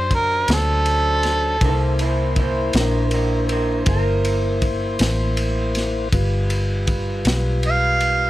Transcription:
0.00 0.45 F#2 medium
0.00 1.57 F#3 medium
0.00 1.57 D4 medium
0.00 0.11 C5 medium
0.00 1.57 C5 medium
0.11 kick medium
0.11 ride medium
0.15 0.49 A#4 medium
0.48 1.58 D2 medium
0.48 snare loud
0.48 ride medium
0.53 1.97 A4 loud
0.86 ride medium
1.23 snare soft
1.23 ride medium
1.61 2.71 C2 medium
1.61 6.08 A#3 medium
1.61 6.09 E4 medium
1.61 2.00 E4 medium
1.61 6.09 C5 medium
1.61 kick medium
1.61 ride medium
1.65 1.99 C5 medium
1.99 2.35 E4 medium
1.99 2.37 C5 medium
1.99 ride medium
2.36 2.73 E4 medium
2.36 2.74 C5 medium
2.36 kick medium
2.36 ride medium
2.73 3.84 A#1 medium
2.73 3.10 D4 medium
2.73 3.12 A#4 medium
2.73 snare loud
2.73 ride medium
3.11 3.48 D4 medium
3.11 3.49 A#4 medium
3.11 ride medium
3.49 3.85 D4 medium
3.49 3.87 A#4 medium
3.49 ride medium
3.86 4.96 G1 medium
3.86 4.61 A#4 loud
3.86 kick loud
3.86 ride medium
4.25 ride medium
4.62 kick medium
4.62 ride medium
4.99 6.09 A1 medium
4.99 snare loud
4.99 ride medium
5.37 ride medium
5.75 snare soft
5.75 ride medium
6.12 7.22 G1 medium
6.12 8.30 G3 medium
6.12 8.30 F4 medium
6.12 8.30 B4 medium
6.12 kick medium
6.12 ride medium
6.50 ride medium
6.87 kick medium
6.87 ride medium
7.25 8.30 B1 medium
7.25 snare loud
7.25 ride medium
7.63 ride medium
7.68 8.30 F5 loud
8.00 ride medium

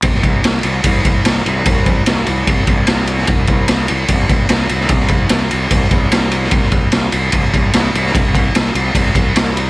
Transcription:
0.02 0.22 C2 medium
0.02 kick loud
0.02 ride medium
0.15 snare soft
0.23 0.42 C2 medium
0.23 kick medium
0.23 ride medium
0.44 0.63 C2 medium
0.44 snare loud
0.44 ride medium
0.63 0.82 C2 medium
0.63 ride medium
0.84 1.02 C2 loud
0.84 kick medium
0.84 ride loud
1.04 1.23 C2 medium
1.04 kick medium
1.04 ride medium
1.25 1.43 C2 medium
1.25 snare loud
1.25 ride loud
1.46 1.64 C2 medium
1.46 ride medium
1.65 2.02 C2 loud
1.65 kick loud
1.65 ride medium
1.86 kick medium
1.86 ride medium
2.06 2.25 C2 medium
2.06 snare loud
2.06 ride medium
2.26 2.45 C2 medium
2.26 ride medium
2.47 2.65 C2 loud
2.47 kick medium
2.47 ride medium
2.67 2.85 C2 medium
2.67 kick medium
2.67 ride medium
2.87 3.24 C2 medium
2.87 snare loud
2.87 ride medium
3.07 ride medium
3.18 snare soft
3.27 3.46 C2 medium
3.27 kick loud
3.27 ride medium
3.47 3.66 C2 medium
3.47 kick medium
3.47 ride medium
3.68 3.87 C2 medium
3.68 snare loud
3.68 ride medium
3.88 4.08 C2 medium
3.88 ride medium
4.08 4.27 C2 loud
4.08 kick medium
4.08 ride loud
4.29 4.47 C2 medium
4.29 kick medium
4.29 ride medium
4.49 4.67 C2 medium
4.49 snare loud
4.49 ride loud
4.69 4.88 C2 medium
4.69 ride medium
4.81 snare soft
4.89 5.26 C2 medium
4.89 kick loud
4.89 ride medium
5.00 snare soft
5.08 kick medium
5.08 ride medium
5.29 5.49 C2 medium
5.29 snare loud
5.29 ride medium
5.51 5.70 C2 medium
5.51 ride medium
5.71 5.89 C2 medium
5.71 kick medium
5.71 ride medium
5.91 6.09 C2 medium
5.91 kick medium
5.91 ride medium
6.12 6.48 C2 medium
6.12 snare loud
6.12 ride medium
6.31 ride medium
6.44 snare soft
6.51 6.70 C2 medium
6.51 kick loud
6.51 ride medium
6.63 snare soft
6.72 6.90 C2 medium
6.72 kick medium
6.72 ride medium
6.92 7.10 C2 medium
6.92 snare loud
6.92 ride medium
7.12 7.31 C2 medium
7.12 ride medium
7.32 7.51 C2 loud
7.32 kick medium
7.32 ride loud
7.54 7.71 C2 medium
7.54 kick medium
7.54 ride medium
7.73 7.91 C2 medium
7.73 snare loud
7.73 ride loud
7.94 8.12 C2 medium
7.94 ride medium
8.06 snare soft
8.15 8.50 C2 loud
8.15 kick loud
8.15 ride medium
8.35 kick medium
8.35 ride medium
8.55 8.73 C2 medium
8.55 snare loud
8.55 ride medium
8.75 8.92 C2 medium
8.75 ride medium
8.95 9.12 C2 medium
8.95 kick medium
8.95 ride loud
9.15 9.33 C2 medium
9.15 kick medium
9.15 ride medium
9.36 9.70 C2 medium
9.36 snare loud
9.36 ride medium
9.57 ride medium

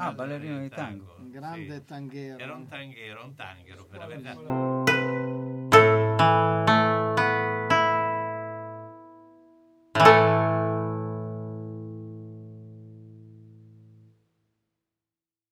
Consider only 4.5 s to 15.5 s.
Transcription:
4.50 5.72 C3 medium
4.50 6.61 A3 soft
4.50 6.10 E4 medium
4.50 6.07 F4 medium
4.50 5.73 A4 medium
4.50 4.87 B4 medium
4.50 4.93 C5 loud
4.87 6.65 B4 medium
5.72 8.82 A2 medium
5.72 8.78 A4 medium
6.19 8.24 E3 soft
6.67 8.82 A3 soft
7.17 9.43 B3 soft
7.70 10.06 E4 soft
9.95 14.02 A2 soft
10.00 14.07 E3 medium
10.05 14.12 A3 soft
10.05 14.08 A4 medium

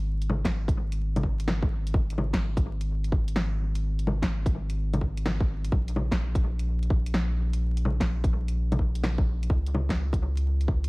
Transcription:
0.00 5.71 G#1 medium
0.22 closed hi-hat soft
0.30 low bongo medium
0.45 kick medium
0.45 snare loud
0.45 closed hi-hat medium
0.68 kick loud
0.68 closed hi-hat soft
0.92 closed hi-hat medium
1.16 closed hi-hat soft
1.16 low bongo medium
1.23 kick medium
1.40 closed hi-hat medium
1.48 snare loud
1.48 low bongo medium
1.62 kick loud
1.87 closed hi-hat medium
1.94 kick loud
2.10 closed hi-hat soft
2.18 low bongo medium
2.33 kick medium
2.33 snare loud
2.33 closed hi-hat medium
2.57 kick loud
2.57 closed hi-hat soft
2.81 closed hi-hat medium
3.04 closed hi-hat soft
3.12 kick loud
3.28 closed hi-hat medium
3.36 snare loud
3.75 closed hi-hat medium
3.99 closed hi-hat soft
4.07 low bongo medium
4.22 kick medium
4.22 snare loud
4.22 closed hi-hat medium
4.46 kick loud
4.46 closed hi-hat soft
4.70 closed hi-hat medium
4.93 closed hi-hat soft
4.93 low bongo medium
5.01 kick medium
5.17 closed hi-hat medium
5.26 snare loud
5.26 low bongo medium
5.40 kick loud
5.64 closed hi-hat medium
5.72 9.48 A#1 medium
5.72 kick loud
5.88 closed hi-hat soft
5.96 low bongo medium
6.11 kick medium
6.11 snare loud
6.11 closed hi-hat medium
6.35 kick loud
6.35 closed hi-hat soft
6.59 closed hi-hat medium
6.83 closed hi-hat soft
6.90 kick loud
7.06 closed hi-hat medium
7.14 snare loud
7.53 closed hi-hat medium
7.77 closed hi-hat soft
7.85 low bongo medium
8.00 kick medium
8.00 snare loud
8.00 closed hi-hat medium
8.24 kick loud
8.24 closed hi-hat soft
8.48 closed hi-hat medium
8.72 closed hi-hat soft
8.72 low bongo medium
8.79 kick medium
8.95 closed hi-hat medium
9.04 snare loud
9.04 low bongo medium
9.18 kick loud
9.43 closed hi-hat medium
9.50 10.89 C#2 medium
9.50 kick loud
9.66 closed hi-hat soft
9.75 low bongo medium
9.89 kick medium
9.89 snare loud
9.89 closed hi-hat medium
10.13 kick loud
10.13 closed hi-hat soft
10.37 closed hi-hat medium
10.61 closed hi-hat soft
10.68 kick loud
10.84 closed hi-hat medium

